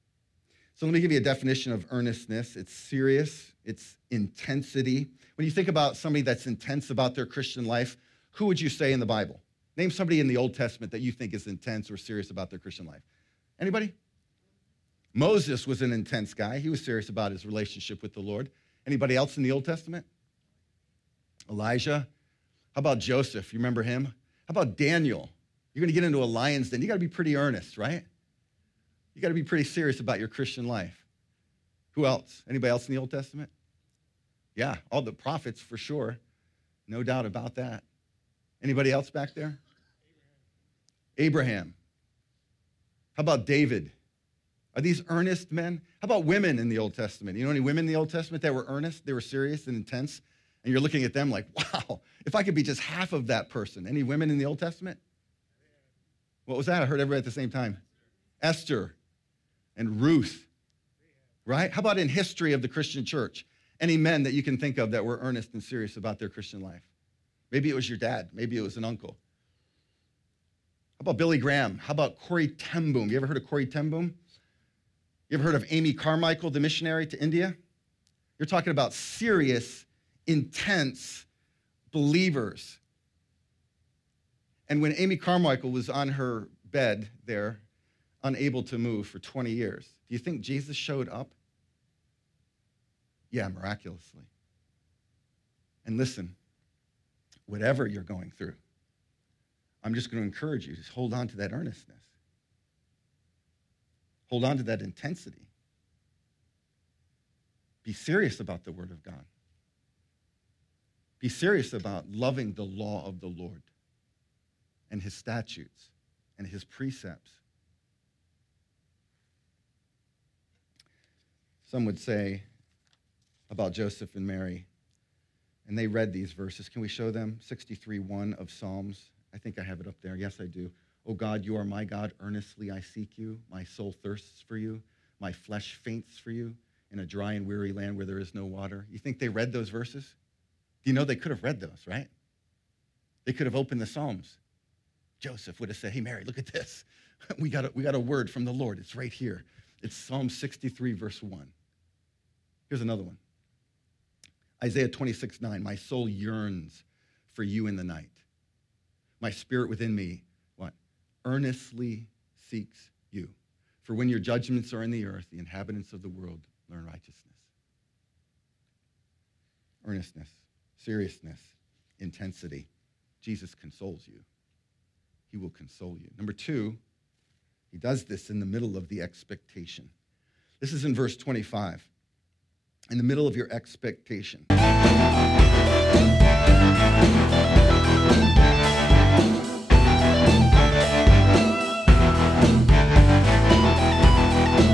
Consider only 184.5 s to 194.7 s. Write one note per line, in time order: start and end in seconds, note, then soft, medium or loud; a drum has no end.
184.56 184.83 A1 medium
184.56 184.84 A2 medium
184.56 184.84 E3 medium
184.56 184.85 A3 medium
184.56 185.10 B3 medium
184.56 185.11 E4 medium
184.56 185.11 G4 medium
184.56 185.11 A5 loud
184.56 open hi-hat soft
184.83 185.36 E1 medium
184.83 185.37 E2 medium
184.83 185.37 B2 medium
184.83 185.38 E3 loud
184.83 snare medium
184.83 open hi-hat medium
185.11 185.39 G5 medium
185.11 open hi-hat soft
185.38 185.90 E1 medium
185.38 185.92 E2 medium
185.38 185.92 B2 medium
185.38 185.93 E3 loud
185.38 186.10 B3 medium
185.38 186.10 E4 medium
185.38 186.11 G4 medium
185.38 185.66 E5 medium
185.38 kick medium
185.38 open hi-hat medium
185.53 snare soft
185.66 185.93 D5 medium
185.66 open hi-hat soft
185.93 186.19 E1 medium
185.93 186.15 E2 medium
185.93 186.16 B2 medium
185.93 187.00 E5 loud
185.93 snare loud
185.93 open hi-hat medium
186.20 186.46 D2 medium
186.20 186.46 D3 medium
186.20 186.47 A3 medium
186.20 186.47 D4 medium
186.20 kick loud
186.20 open hi-hat soft
186.47 186.73 G1 medium
186.47 186.74 G2 medium
186.47 186.74 D3 medium
186.47 186.74 G3 loud
186.47 kick loud
186.47 open hi-hat medium
186.74 187.01 A1 medium
186.74 187.01 A2 medium
186.74 187.01 E3 medium
186.74 187.01 A3 medium
186.74 187.28 B3 medium
186.74 187.29 E4 medium
186.74 187.29 G4 medium
186.74 open hi-hat soft
187.01 187.52 E1 medium
187.01 187.55 E2 medium
187.01 187.55 B2 medium
187.01 187.55 E3 medium
187.01 snare medium
187.01 open hi-hat medium
187.29 187.44 D5 medium
187.29 open hi-hat soft
187.45 187.57 E5 medium
187.56 188.06 E1 medium
187.56 188.08 E2 medium
187.56 188.08 B2 medium
187.56 188.09 E3 medium
187.56 188.27 B3 medium
187.56 188.27 E4 medium
187.56 188.28 G4 medium
187.56 187.70 D5 medium
187.56 kick medium
187.56 open hi-hat medium
187.70 187.84 E5 medium
187.84 187.97 G5 medium
187.84 open hi-hat soft
187.97 188.10 E5 medium
188.09 188.35 E1 medium
188.09 188.31 E2 medium
188.09 188.31 B2 medium
188.09 188.22 G5 medium
188.09 snare medium
188.09 open hi-hat medium
188.22 188.37 A5 loud
188.36 188.87 D2 medium
188.36 188.88 D3 medium
188.36 188.80 A3 medium
188.36 188.89 A3 medium
188.36 188.80 D4 medium
188.36 188.90 D4 medium
188.36 188.81 A4 medium
188.36 188.50 G5 medium
188.36 kick medium
188.36 open hi-hat soft
188.53 188.65 A5 medium
188.63 189.17 E5 loud
188.63 open hi-hat medium
188.89 189.15 G1 medium
188.89 189.16 G2 medium
188.89 189.16 D3 medium
188.89 189.17 G3 medium
188.89 189.56 B3 medium
188.89 189.56 E4 medium
188.89 189.56 G4 medium
188.89 kick medium
188.89 open hi-hat soft
189.17 snare medium
189.17 open hi-hat medium
189.32 snare soft
189.44 open hi-hat soft
189.71 190.22 E1 medium
189.71 190.24 E2 medium
189.71 190.24 B2 medium
189.71 190.25 E3 medium
189.71 190.42 B3 medium
189.71 190.43 E4 medium
189.71 190.43 G4 medium
189.71 189.86 A5 medium
189.71 kick loud
189.71 open hi-hat medium
189.87 190.01 G5 medium
189.99 190.13 E5 medium
189.99 open hi-hat soft
190.14 190.26 D5 medium
190.25 190.51 E1 medium
190.25 190.47 E2 medium
190.25 190.47 B2 medium
190.25 190.41 A5 medium
190.25 snare loud
190.25 open hi-hat medium
190.41 190.56 G5 medium
190.52 191.03 D2 medium
190.52 191.06 D3 medium
190.52 191.06 A3 medium
190.52 190.96 A3 medium
190.52 191.06 D4 loud
190.52 190.97 D4 medium
190.52 190.97 A4 medium
190.52 190.67 E5 medium
190.52 kick medium
190.52 open hi-hat medium
190.72 190.83 D5 medium
190.80 192.40 E5 loud
190.80 open hi-hat medium
191.06 191.32 G1 medium
191.06 191.33 G2 medium
191.06 191.33 D3 medium
191.06 191.33 G3 loud
191.06 191.72 B3 medium
191.06 191.73 E4 medium
191.06 191.73 G4 medium
191.06 kick medium
191.06 open hi-hat soft
191.33 snare medium
191.33 open hi-hat medium
191.61 open hi-hat soft
191.87 192.38 E1 medium
191.87 192.41 E2 medium
191.87 192.42 B2 medium
191.87 192.41 E3 medium
191.87 192.58 B3 medium
191.87 192.58 E4 medium
191.87 192.58 G4 medium
191.87 kick medium
191.87 open hi-hat medium
192.14 open hi-hat soft
192.40 192.66 E1 medium
192.40 192.63 E2 medium
192.40 192.64 B2 medium
192.40 snare medium
192.40 open hi-hat medium
192.68 192.94 D2 medium
192.68 192.94 D3 medium
192.68 192.95 A3 medium
192.68 192.96 D4 medium
192.68 kick medium
192.68 open hi-hat soft
192.96 193.21 G1 medium
192.96 193.22 G2 medium
192.96 193.22 D3 medium
192.96 193.22 G3 loud
192.96 kick loud
192.96 open hi-hat medium
193.22 193.48 A1 medium
193.22 193.49 A2 medium
193.22 193.49 E3 medium
193.22 193.49 A3 medium
193.22 193.75 B3 medium
193.22 193.75 E4 medium
193.22 193.76 G4 medium
193.22 open hi-hat soft
193.50 194.01 E1 medium
193.50 194.03 E2 medium
193.50 194.03 B2 loud
193.50 194.04 E3 loud
193.50 193.63 B5 medium
193.50 snare loud
193.50 open hi-hat medium
193.65 193.77 A5 medium
193.76 193.92 G5 medium
193.76 open hi-hat soft
193.92 194.04 A5 medium
194.02 194.54 E1 medium
194.02 194.57 E2 medium
194.02 194.58 B2 medium
194.02 194.58 E3 medium
194.02 194.74 B3 medium
194.02 194.74 E4 medium
194.02 194.74 F#4 medium
194.02 194.17 B5 medium
194.02 kick loud
194.02 open hi-hat medium
194.17 194.32 A5 medium
194.30 194.46 G5 medium
194.30 open hi-hat soft
194.46 194.58 A5 medium
194.57 194.74 E1 medium
194.57 194.74 E2 medium
194.57 194.74 B2 medium
194.57 194.74 E5 medium
194.57 snare loud
194.57 open hi-hat medium